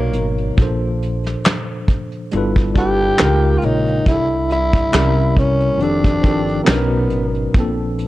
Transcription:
Already playing: B1 B2 F#3 A#3 D#4 A#4 C#5
0.13 G#1, closed hi-hat
0.38 closed hi-hat
0.57 A#1 A#2 F3 D4, kick, closed hi-hat
0.61 A4 C5
1.02 closed hi-hat
1.24 snare, closed hi-hat
1.44 snare, clap, closed hi-hat
1.88 kick, closed hi-hat
2.11 closed hi-hat
2.31 G1 G3 D4 E4 F4, closed hi-hat
2.36 A4 B4
2.56 kick
2.74 G3 D4 E4 F4 G4 A5, kick, closed hi-hat
2.79 A4 B4
3.18 C#2 C#3 G#3 D#4 G5, snare, clap, closed hi-hat
3.22 F4 A#4
3.44 F5
3.58 F4, closed hi-hat
3.63 A#1 D#4 C#5
3.87 closed hi-hat
4.05 C2 C3 G3 D4 E4, kick, closed hi-hat
4.10 E4 A4
4.50 E4, closed hi-hat
4.73 kick
4.91 C2 C3 G3 C#4, snare, clap, closed hi-hat
4.95 E4 A#4
5.36 C#4, kick, closed hi-hat
5.60 closed hi-hat
5.78 F1 D#3 F3 C4 D4, closed hi-hat
5.82 D4 G4 A4
6.04 kick
6.21 G1 D#3 F3 C4 D4, kick, closed hi-hat
6.25 G4 A4
6.49 closed hi-hat
6.64 B2 F#3 A#3 C#4, clap
6.68 B1 B3 D#4 A#4, snare, closed hi-hat
7.10 G#1, closed hi-hat
7.34 closed hi-hat
7.54 A#1 A#2 F3 C4, kick, closed hi-hat
7.59 D4 A4
7.99 closed hi-hat

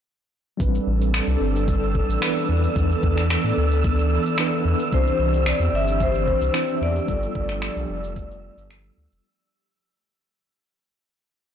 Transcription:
0.57 A1 G3 C4 D4 A4 D5 E6, kick, cabasa
0.62 B4
0.75 cabasa
0.87 A1
1.02 cabasa
1.14 finger snap, cabasa
1.27 C2, cabasa
1.40 G1
1.56 cabasa
1.68 kick, cabasa
1.83 cabasa
1.95 kick
2.09 A1, cabasa
2.21 E3 B3 D4 B4, finger snap, cabasa
2.37 cabasa
2.49 E2 E3 B3 D4 A4
2.64 cabasa
2.74 E2 E3 B3 D4, kick, cabasa
2.79 A4
2.92 cabasa
3.03 E2, kick
3.18 finger snap, cabasa
3.30 finger snap, cabasa
3.44 A2, cabasa
3.57 D2
3.72 cabasa
3.84 kick, cabasa
3.99 cabasa
4.26 cabasa
4.38 E3 B3 D4 B4, finger snap, cabasa
4.53 cabasa
4.65 E2
4.80 cabasa
4.91 C2 E3 C4 D4 G4 C5, kick, cabasa
4.95 C5
5.07 cabasa
5.19 C2
5.34 cabasa
5.46 D5, finger snap, cabasa
5.59 E2, cabasa
5.73 G1 E5
5.88 cabasa
6.00 C5, kick, cabasa
6.15 cabasa
6.28 kick
6.41 C2, cabasa
6.54 E3 C4 D4 C5, finger snap, cabasa
6.69 cabasa
6.76 E5
6.81 E2 D5
6.96 cabasa
7.06 G1 F3 G3 A3 B3 D4 F4, kick, cabasa
7.10 A4
7.23 cabasa
7.35 G1, kick
7.49 finger snap, cabasa
7.62 finger snap, cabasa
7.76 B1, cabasa
7.89 F1
8.04 cabasa
8.16 kick, cabasa
8.31 cabasa
8.57 G1, cabasa
8.71 finger snap, cabasa
8.85 cabasa
8.97 D2
9.12 F1, cabasa

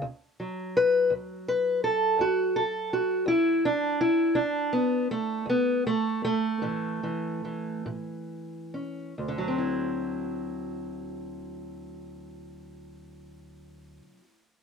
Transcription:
0.02 D2
0.40 F#3
0.77 B4
1.10 D2
1.48 B4
1.84 A4
2.19 D2 F#4
2.56 A4
2.93 F#4
3.26 D2 E4
3.65 D4
4.01 E4
4.35 D2 D4
4.73 B3
5.11 A3
5.46 D2 B3
5.87 A3
6.25 A3
6.62 A2 E3
7.03 E3
7.45 E3
7.86 A2
8.74 C#4
9.18 D2
9.28 D3
9.38 F#3
9.48 C4
9.58 E4

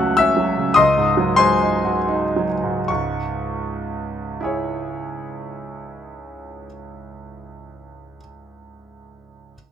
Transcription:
Already playing: C#2 C#3 F#3 A3 C#4 C#5 E5 F#5 A5 C#6 E6 F#6
0.00 F#4
0.17 C#4 E5 E6
0.37 F#3
0.57 C#3
0.74 C#2 D#5 C6 D#6
0.97 G#2
1.17 F#3
1.36 G#3 C5 G#5 C6
1.60 D#4
1.85 F#4
2.08 D#4
2.36 F#3
2.63 G#2
2.88 C#2 G#2 C#6
4.41 E4 G#4 C#5

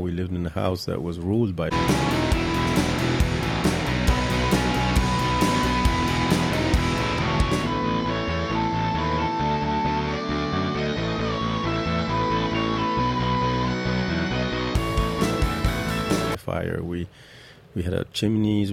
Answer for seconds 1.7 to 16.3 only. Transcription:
Already playing: E1 E2 B2 E3 F#3 B3 E4 B4
1.88 C#2 E2 B2 E3 C#4, snare, crash
1.93 C#5
2.08 E1 E2 B2 E3 F#3 B3 D#4 E4, crash
2.13 D#5
2.30 E1 E2 B2 E3 F#3 B3 E4, kick, crash
2.35 E5
2.53 E1 E2 B2 E3, crash
2.66 snare
2.76 E1 E2 B2 E3, snare, crash
2.98 E1 E2 B2 E3, crash
3.19 E1 E2 B2 E3, kick, crash
3.40 A1 E2 B2 E3, crash
3.46 E3
3.63 E1 E2 B2 E3, snare, crash
3.67 E2 B2
3.85 B1 B2 D#3 F#3 B3 D#4, crash
4.07 B1 B2 F#3 B3 B4, kick, crash
4.30 B1 B2 F#3 B3, crash
4.51 B1 B2 F#3 B3 C#4 C#5, snare, crash
4.74 B1 B2 F#3 B3, crash
4.96 B1 B2 F#3 B3 B4, kick, crash
5.19 B1 B2 F#3 B3, crash
5.39 A1 B2 D#3 F#3 B3 D#4, snare, crash
5.43 B2 F#3 B3
5.63 B1 B2 F#3 B3 B4, crash
5.84 E1 E2 B2 E3 G#3 B3 E4, kick, crash
6.06 E1 E2 B2 E3, crash
6.27 E1 E2 B2, crash
6.32 E3, snare
6.50 E1 E2 B2 E3 D#4 D#5, crash
6.73 E1 E2 B2 E3 E4 E5, kick, crash
6.94 A1 E2 B2 E3, crash
7.16 E1 E2 B2 E3, high tom
7.21 C#5
7.40 E1 E2 B2 E3 G#3 B3 E4, kick
7.52 snare
7.61 A1 A2 E3 A3
7.65 B4
7.83 A1 B3
8.05 A1 A2 E3 A3 E4
8.10 C#5
8.28 E2 A2 E3 A3 A4
8.50 A1 A2 E3 A3 B3
8.55 A4
8.73 A1 A4
8.94 D#2 A2 E3 A3 C#5
8.98 B4
9.18 A2 E3 A3 A4
9.40 D2 D3 A3 D4
9.62 D2 F#3 A4
9.85 D2 D3 A3 B3 D4
10.07 D3 A3 D4 F#4 D5
10.29 D2 D3 F#3 A3 D4
10.52 F#2 F#4
10.75 D2 D3 A3 D4 A4 D#5
10.97 A1 A2 E3 A3
11.18 A1 A2 E3 A3 C#5
11.41 A1 B3
11.64 A1 A2 E3 A3 E4 E5
11.85 E2 A2 E3 A3 A4
12.08 A1 A2 E3 A3 B3 B4
12.30 A1 A4
12.52 A1 A2 E3 A3 C#5
12.74 A2 E3 A3 A4 B4
12.97 B1 B2 F#3 B3
13.19 B1 B3 B4
13.41 B1 B2 F#3 B3 D#4
13.64 B2 F#3 B3 F#4 F#5
13.85 B1 B2 F#3 B3
14.08 E2 F#4
14.30 B1 B2 F#3 B3 B4 D#5
14.51 B1 B2 F#3 B3 F#4
14.74 A1 A2 E3 A3 C#5, kick, open hi-hat
14.97 A1 B3, kick, open hi-hat
15.18 A1 A2 E3 A3 E4, open hi-hat
15.22 E5, snare
15.42 E2 A2 E3 A3 A4, kick, open hi-hat
15.64 A1 A2 E3 A3 B3, kick, open hi-hat
15.68 F#5
15.85 A1 A4, open hi-hat
15.90 E5
16.08 A1 A2 E3 A3 C#5, snare, open hi-hat
16.30 A2 E3 A4, open hi-hat

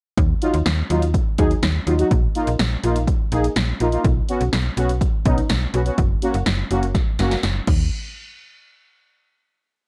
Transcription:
0.18 D#2, kick, closed hi-hat
0.42 F#3 D#4 F4, closed hi-hat
0.54 D#2, closed hi-hat
0.66 D#2, snare, closed hi-hat
0.90 D#2 F#3 D#4 F4, closed hi-hat
1.02 closed hi-hat
1.14 kick, closed hi-hat
1.38 D#2 F#3 D#4 G#4, kick, closed hi-hat
1.51 closed hi-hat
1.63 D#2, snare, closed hi-hat
1.87 D#2 F#3 D#4 F4, closed hi-hat
1.99 F#3 D#4 F#4, closed hi-hat
2.11 A#1, kick, closed hi-hat
2.35 A#3 D#4 F4, closed hi-hat
2.47 A#1, closed hi-hat
2.59 A#1, snare, closed hi-hat
2.84 A#1 A#3 D#4 F4, closed hi-hat
2.96 closed hi-hat
3.07 kick, closed hi-hat
3.32 A#1 A#3 D#4 G#4, closed hi-hat
3.44 closed hi-hat
3.56 A#1, snare, closed hi-hat
3.80 A#1 A#3 D#4 F4, closed hi-hat
3.92 A#3 D#4 F4, closed hi-hat
4.04 B1, kick, closed hi-hat
4.29 B3 C#4 F#4, closed hi-hat
4.41 B1, closed hi-hat
4.53 B1, snare, closed hi-hat
4.77 B1 B3 C#4 F#4, closed hi-hat
4.89 closed hi-hat
5.01 kick, closed hi-hat
5.25 B1 B3 C#4 D#4, kick, closed hi-hat
5.38 closed hi-hat
5.49 B1, snare, closed hi-hat
5.74 B1 B3 C#4 F#4, closed hi-hat
5.86 B3 C#4 F#4, closed hi-hat
5.98 F#1, kick, closed hi-hat
6.22 A#3 C#4 F#4, closed hi-hat
6.34 F#1, closed hi-hat
6.46 F#1, snare, closed hi-hat
6.71 F#1 A#3 C#4 F#4, closed hi-hat
6.83 closed hi-hat
6.95 kick, snare, closed hi-hat
7.19 F#1 A#3 C#4 F#4, snare, closed hi-hat
7.31 snare, closed hi-hat
7.43 F#1, snare, closed hi-hat
7.67 D#2, kick, crash

